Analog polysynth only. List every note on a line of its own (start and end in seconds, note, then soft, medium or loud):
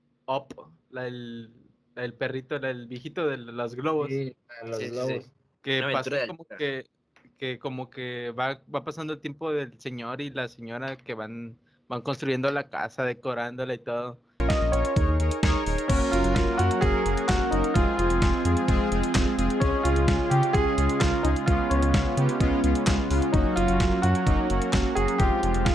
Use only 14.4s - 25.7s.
14.50 14.71 C#4 medium
14.50 14.71 F4 medium
14.50 14.71 A#4 medium
14.50 14.71 D#5 medium
14.73 14.94 C#4 medium
14.73 14.94 F4 medium
14.73 14.94 A#4 medium
14.73 14.94 C#5 medium
14.97 15.17 D#4 medium
14.97 15.17 G#4 medium
14.97 15.17 A#4 medium
14.97 15.17 C#5 medium
15.20 15.41 D#4 medium
15.20 15.41 G#4 medium
15.20 15.41 A#4 medium
15.20 15.41 C#5 medium
15.43 15.64 D#4 loud
15.43 15.64 G#4 loud
15.43 15.64 A#4 loud
15.43 15.64 C#5 loud
15.66 15.87 D#4 medium
15.66 15.87 G#4 medium
15.66 15.87 A#4 medium
15.66 15.87 C#5 loud
15.89 16.10 A#3 medium
15.89 16.10 C#4 medium
15.89 16.10 F#4 medium
15.89 16.10 A#4 loud
16.13 16.34 A#3 medium
16.13 16.34 C#4 medium
16.13 16.34 F#4 medium
16.13 16.34 A#4 medium
16.36 16.57 A#3 medium
16.36 16.57 C#4 medium
16.36 16.57 F#4 medium
16.36 16.57 A#4 medium
16.59 16.80 A#3 medium
16.59 16.80 C#4 medium
16.59 16.80 F#4 medium
16.59 16.80 A#4 medium
16.82 17.03 A#3 loud
16.82 17.03 C#4 medium
16.82 17.03 F#4 medium
16.82 17.03 A#4 loud
17.06 17.27 A#3 medium
17.06 17.27 C#4 medium
17.06 17.27 F#4 medium
17.06 17.27 G#4 medium
17.29 17.50 A#3 medium
17.29 17.50 C#4 medium
17.29 17.50 F#4 medium
17.29 17.50 A#4 medium
17.52 17.73 A#3 medium
17.52 17.73 C#4 medium
17.52 17.73 F#4 medium
17.52 17.73 A#4 medium
17.75 17.96 G#3 medium
17.75 17.96 C4 medium
17.75 17.96 F4 medium
17.75 17.96 G#4 loud
17.99 18.20 G#3 medium
17.99 18.20 C4 medium
17.99 18.20 F4 medium
17.99 18.20 G#4 medium
18.22 18.43 G#3 medium
18.22 18.43 C4 medium
18.22 18.43 F4 medium
18.22 18.43 G#4 medium
18.45 18.66 G#3 medium
18.45 18.66 C4 medium
18.45 18.66 F4 medium
18.45 18.66 G#4 medium
18.68 18.89 G#3 loud
18.68 18.89 C4 loud
18.68 18.89 F4 loud
18.68 18.89 G#4 loud
18.92 19.13 G#3 medium
18.92 19.13 C4 medium
18.92 19.13 F4 medium
18.92 19.13 G#4 loud
19.15 19.36 G#3 medium
19.15 19.36 C4 medium
19.15 19.36 F4 medium
19.15 19.36 G#4 loud
19.38 19.59 G#3 medium
19.38 19.59 C4 medium
19.38 19.59 F4 medium
19.38 19.59 G#4 loud
19.61 19.82 G#3 loud
19.61 19.82 C#4 medium
19.61 19.82 F4 medium
19.61 19.82 G#4 loud
19.85 20.06 G#3 medium
19.85 20.06 C#4 medium
19.85 20.06 F4 medium
19.85 20.06 G#4 medium
20.08 20.29 G#3 medium
20.08 20.29 C#4 medium
20.08 20.29 F4 medium
20.08 20.29 G#4 medium
20.31 20.52 G#3 medium
20.31 20.52 C#4 medium
20.31 20.52 F4 medium
20.31 20.52 G4 medium
20.55 20.75 G#3 loud
20.55 20.75 C#4 medium
20.55 20.75 F4 medium
20.55 20.75 G#4 loud
20.78 20.99 G#3 medium
20.78 20.99 C#4 medium
20.78 20.99 F4 medium
20.78 20.99 G#4 medium
21.01 21.22 G#3 medium
21.01 21.22 C#4 medium
21.01 21.22 F4 medium
21.01 21.22 A#4 medium
21.25 21.45 G#3 medium
21.25 21.45 C#4 medium
21.25 21.45 F4 medium
21.25 21.45 G#4 medium
21.48 21.69 G#3 medium
21.48 21.69 B3 medium
21.48 21.68 C#4 medium
21.48 21.68 F4 loud
21.71 21.92 G#3 medium
21.71 21.92 B3 medium
21.71 21.92 C#4 medium
21.71 21.92 F4 medium
21.94 22.15 G#3 medium
21.94 22.15 B3 medium
21.94 22.15 C#4 medium
21.94 22.15 F4 medium
22.17 22.38 G#3 medium
22.17 22.38 B3 medium
22.17 22.38 C#4 medium
22.17 22.38 G4 medium
22.41 22.61 G#3 loud
22.41 22.62 B3 loud
22.41 22.61 C#4 loud
22.41 22.61 F4 loud
22.64 22.85 G#3 medium
22.64 22.85 B3 medium
22.64 22.85 C#4 medium
22.64 22.85 F4 loud
22.87 23.08 G#3 medium
22.87 23.08 B3 medium
22.87 23.08 C#4 medium
22.87 23.08 F4 loud
23.10 23.31 G#3 medium
23.10 23.31 B3 medium
23.10 23.31 C#4 medium
23.10 23.31 F4 loud
23.34 23.55 F#3 loud
23.34 23.55 A#3 medium
23.34 23.55 C#4 medium
23.34 23.55 F#4 loud
23.57 23.78 F#3 medium
23.57 23.78 A#3 medium
23.57 23.78 C#4 medium
23.57 23.78 F#4 medium
23.80 24.01 F#3 medium
23.80 24.01 A#3 medium
23.80 24.01 C#4 medium
23.80 24.01 F#4 medium
24.03 24.24 F#3 medium
24.03 24.24 A#3 medium
24.03 24.24 C#4 medium
24.03 24.24 F#4 medium
24.26 24.47 F#3 loud
24.26 24.47 A#3 medium
24.26 24.47 C#4 medium
24.26 24.47 D#4 loud
24.50 24.71 F#3 medium
24.50 24.71 A#3 medium
24.50 24.71 C#4 medium
24.50 24.71 F#4 medium
24.73 24.94 F#3 medium
24.73 24.94 A#3 medium
24.73 24.94 C#4 medium
24.73 24.94 F#4 loud
24.96 25.17 F#3 medium
24.96 25.17 A#3 medium
24.96 25.17 C#4 medium
24.96 25.17 F#4 medium
25.20 25.41 F3 loud
25.20 25.41 G#3 medium
25.20 25.41 C4 medium
25.20 25.41 F4 loud
25.43 25.64 F3 medium
25.43 25.64 G#3 medium
25.43 25.64 C4 medium
25.43 25.64 F4 medium
25.66 25.74 F3 medium
25.66 25.74 G#3 medium
25.66 25.74 C4 medium
25.66 25.74 G#4 medium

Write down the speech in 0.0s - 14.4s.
Up, la del, la del perrito, la del viejito de los globos. Sí, los Sí, globos. sí. que pasa como que, que como que va, va pasando el tiempo del señor y la señora que van, van construyendo la casa, decorándola y todo,